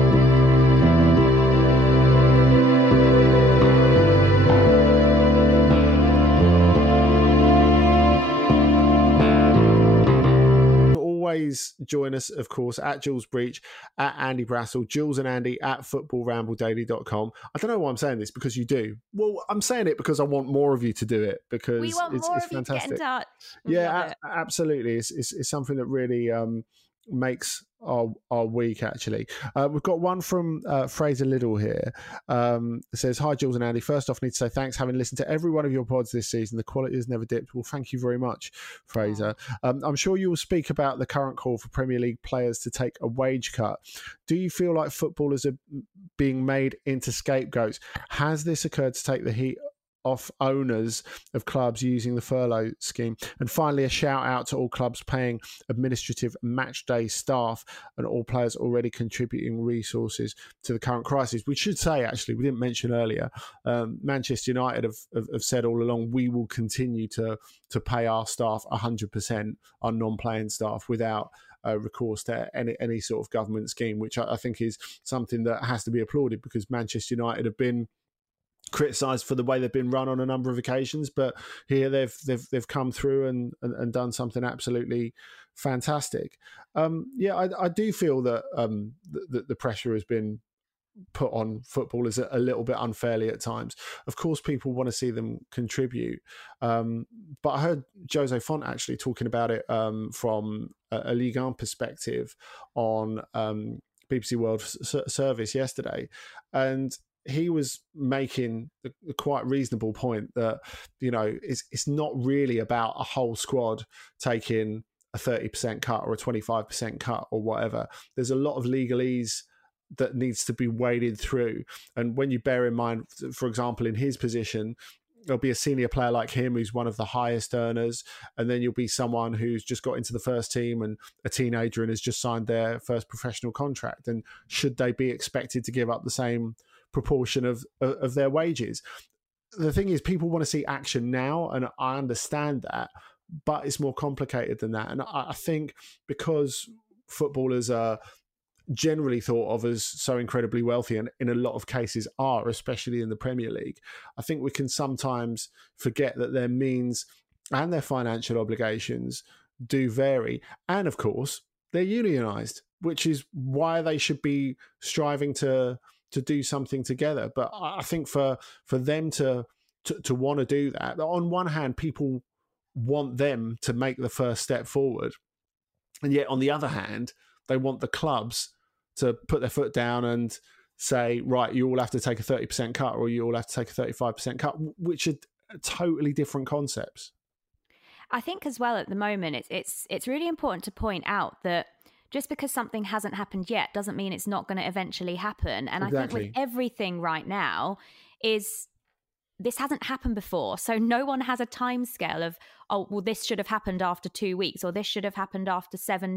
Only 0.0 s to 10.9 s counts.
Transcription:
Already playing: C3 C4 E4 D5
0.13 C2
0.82 E2
1.17 C2
1.42 B4
2.91 C2
3.61 C2
3.96 G1
4.49 G1
4.66 D2 D3
5.70 D2
6.00 F4
6.40 F2
6.75 D2
8.50 D2
9.19 D2
9.54 A1
10.07 C2
10.23 C2 C3

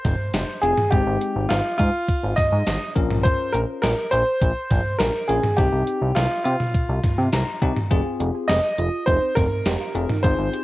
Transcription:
Already playing: C5
0.05 F1, kick, closed hi-hat, mid tom
0.34 F1, snare, closed hi-hat
0.62 F1 C4 F4 G#4, closed hi-hat
0.78 mid tom
0.91 G#1 G#3 C4 D#4 G4, kick, closed hi-hat
1.07 G#1
1.21 closed hi-hat
1.36 G#1
1.49 G#1 F4, snare, closed hi-hat
1.78 G#2 F4, kick, closed hi-hat
2.08 kick, closed hi-hat
2.23 G#1
2.36 D#5, kick, closed hi-hat, mid tom
2.52 G#2
2.67 G#1, snare, closed hi-hat
2.96 A#1 C#4 F4 A#4, kick, closed hi-hat
3.11 mid tom
3.23 C5, kick, closed hi-hat
3.53 A#1 A#4, closed hi-hat
3.82 A#1 A#4, snare, closed hi-hat
4.11 A#1 C5, closed hi-hat
4.41 A#1, kick, closed hi-hat
4.71 A#1, kick, closed hi-hat, mid tom
4.99 A#1 A#4, snare, closed hi-hat
5.28 A#1 C#4 F4 G#4 A#4, closed hi-hat
5.43 mid tom
5.57 C2 C4 D#4 G4, kick, closed hi-hat
5.73 C2
5.87 closed hi-hat
6.02 C2
6.15 C2 F4, snare, closed hi-hat
6.44 C3 F4, closed hi-hat
6.60 mid tom
6.74 kick, closed hi-hat
6.89 C2
7.04 kick, closed hi-hat, mid tom
7.18 C3
7.33 C2 A#5, snare, closed hi-hat
7.62 C2 C4 D#4 G4, kick, closed hi-hat
7.77 mid tom
7.91 F1 C4 F4 G#4, kick, closed hi-hat
8.06 G#4
8.20 F1 G4, closed hi-hat
8.35 G#4
8.48 F1 D#5, snare, closed hi-hat
8.78 F1 F4, closed hi-hat
9.06 F1 D#4 C5, kick, closed hi-hat
9.22 C4
9.35 F1 C4 A#4, kick, closed hi-hat, mid tom
9.65 F1 G4, snare, closed hi-hat
9.80 F4
9.95 F1 C4 F4 G#4, closed hi-hat
10.10 D#4, mid tom
10.23 G#1 C4 D#4 F4 G#4 C5, kick, closed hi-hat
10.39 G#1 G#4
10.53 G4, closed hi-hat

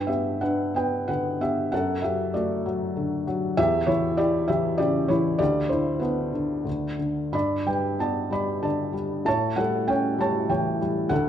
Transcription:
Already playing: G2 B4 G5
0.07 B3 G4 E5
0.41 D4 B4 F#5
0.74 B3 B4 G5
1.08 D3 B4 F#5
1.41 B3 G4 E5
1.72 F#2 A4 F#5
2.02 F#3 G4 E5
2.34 A3 F#4 D5
2.66 F#3
2.97 D3
3.27 F#3
3.57 E2 G4 E5
3.87 E3 E4 C#5
4.17 E4 G4 D5
4.48 E3 G4 E5
4.78 C#3 G4 D5
5.08 E3 E4 C#5
5.39 D2 G4 D5
5.69 D3 E4 C5
6.00 B3 D4 B4
6.33 D3
6.65 D2
6.99 D3
7.32 G2 D5 B5
7.66 G3 B4 G5
7.99 B3 D5 A5
8.31 G3 D5 B5
8.62 D3 D5 A5
8.93 G3
9.25 A2 C#5 A5
9.56 G3 A4 F#5
9.87 C#4 C#5 G5
10.18 G3 C#5 A5
10.49 E3 C#5 G5
10.81 G3
11.09 D2 A4 F#5

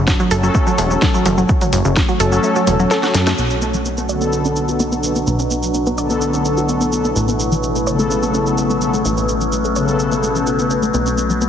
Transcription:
Already playing: F#1 A3 C#4 F#4 C#5
0.07 F#3, kick, snare, shaker
0.20 F#3, shaker
0.31 F#1 F#3 C#4 A4, open hi-hat, shaker
0.43 F#3, shaker
0.55 A3, kick, shaker
0.67 F#3, shaker
0.78 E1 A3, open hi-hat, shaker
0.91 C#4, shaker
1.02 F#3, kick, snare, shaker
1.14 F#3, shaker
1.26 F#1 F#3, mid tom, open hi-hat, shaker
1.38 F#3, shaker
1.49 F#3, kick, shaker
1.61 F#3, mid tom, open hi-hat, shaker
1.73 F#1 F#3, open hi-hat, shaker
1.85 F#1 C#3, shaker
1.96 F#3, kick, snare, shaker
2.09 F#3, shaker
2.20 F#1 F#3 C#4 A4, open hi-hat, shaker
2.32 F#3, shaker
2.44 A3, shaker
2.56 F#3, shaker
2.67 E1 A3, mid tom, open hi-hat, shaker
2.79 F#3, shaker
2.91 A4, snare, shaker
3.03 F#4, snare, shaker
3.14 F#2 F#3, snare, open hi-hat, shaker
3.27 A3, snare, open hi-hat, shaker
3.38 B1 B2 F#3 A3 B3 D4 F#4 B4, shaker
3.50 C#4, shaker
3.62 B3, shaker
3.74 F#3, shaker
3.85 B3, shaker
3.98 B3, shaker
4.09 D3 B3 A4 D5, shaker
4.21 B3, shaker
4.33 D4, shaker
4.45 C#4, shaker
4.56 D4, shaker
4.68 F#4, shaker
4.80 B3, shaker
4.92 B3, shaker
5.04 D3 B3 A4, shaker
5.16 B3, shaker
5.27 B1 B3 E4, shaker
5.39 C#4, shaker
5.51 B3, shaker
5.63 F#3, shaker
5.74 B3, shaker
5.86 B3, shaker
5.98 D3 B3 A4 D5, shaker
6.10 B3, shaker
6.22 D4, shaker
6.34 C#4, shaker
6.45 D4, shaker
6.57 F#4, shaker
6.69 B3, shaker
6.81 B3, shaker
6.92 D3 B3 A4, shaker
7.05 B3, shaker
7.16 A1 A3 C#4, shaker
7.28 B3, shaker
7.40 A3, shaker
7.52 E3, shaker
7.63 A3, shaker
7.75 A3, shaker
7.87 C#3 B3 A4 C#5, shaker
7.99 A3, shaker
8.11 C#4, shaker
8.23 B3, shaker
8.34 C#4, shaker
8.46 E4, shaker
8.58 A3, shaker
8.70 A3, shaker
8.82 C#3 A3 B3 A4, shaker
8.94 A3, shaker
9.05 A1 A3 F#4, shaker
9.17 B3, shaker
9.29 A3, shaker
9.41 E3, shaker
9.52 A3, shaker
9.65 A3, shaker
9.76 C#3 B3 A4 C#5, shaker
9.88 A3, shaker
10.00 C#4, shaker
10.12 B3, shaker
10.23 A3, shaker
10.35 E3, shaker
10.47 E4, shaker
10.59 B3, shaker
10.70 C#4, shaker
10.83 A3, shaker
10.94 B1 B3 D4, shaker
11.06 C#4, shaker
11.18 B3, shaker
11.30 F#3, shaker
11.41 B3, shaker

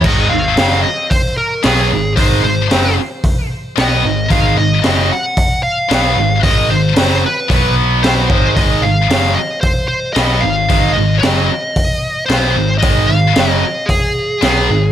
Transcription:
0.03 G#1 G#2 D#3 G#3 D#5, kick, crash
0.30 G#1 G#2 D#3 F5
0.56 F#1 F#2 C#3 F#3, snare, open hi-hat
0.83 D#5
1.10 C5, kick, open hi-hat
1.38 A#4
1.63 B1 B2 F#3 B3 G#4, snare, open hi-hat
1.90 G#1 G#2 D#3
2.16 G#1 G#2 D#3 G#3 C5, kick, open hi-hat
2.43 G#1 G#2 D#3 C5
2.70 F#1 F#2 C#3 F#3, snare, open hi-hat
3.24 kick, open hi-hat
3.76 B1 B2 F#3 B3 D#5, snare, open hi-hat
4.03 G#1 G#2 D#3
4.29 G#1 G#2 D#3 G#3 F5, kick, open hi-hat
4.55 G#1 G#2 D#3 D#5
4.82 F#1 F#2 C#3 F#3, snare, open hi-hat
5.13 F#5
5.37 kick, open hi-hat
5.63 F5
5.89 B1 B2 F#3 B3, snare, open hi-hat
6.16 G#1 G#2 D#3
6.43 G#1 G#2 D#3 G#3 D#5, kick, open hi-hat
6.69 G#1 G#2 D#3 C5
6.96 F#1 F#2 C#3 F#3, snare, open hi-hat
7.26 B4
7.49 B1 B2 F#3 B3, kick, open hi-hat
8.03 C5, snare, open hi-hat
8.30 G#1 G#2 D#3 G#3, kick
8.56 G#1 G#2 D#3 G#3 D#5, kick, open hi-hat
8.82 G#1 G#2 D#3 F5
9.10 F#1 F#2 C#3 F#3, snare, open hi-hat
9.35 D#5
9.61 C5, kick, open hi-hat
9.88 C5
10.13 B1 B2 F#3 B3 D#5, snare, open hi-hat
10.40 G#1 G#2 D#3 F5
10.69 G#1 G#2 D#3 G#3, kick, open hi-hat
10.92 G#2 D#3 D#5
10.98 G#1
11.19 F#2 C#3 F#3 D#5, open hi-hat
11.23 F#1, snare
11.76 kick, open hi-hat
12.26 B1 B2 F#3 C5, open hi-hat
12.30 B3, snare
12.56 G#1 G#2 D#3
12.78 G#2 D#5
12.82 G#1 D#3 G#3, kick, open hi-hat
13.05 G#2 D#3 F5
13.09 G#1
13.36 F#1 F#2 C#3 F#3, snare, open hi-hat
13.50 D#5
13.59 D#5
13.86 G#4, kick, open hi-hat
14.41 B1 B2 F#3 B3, snare, open hi-hat
14.68 G#1 G#2 D#3

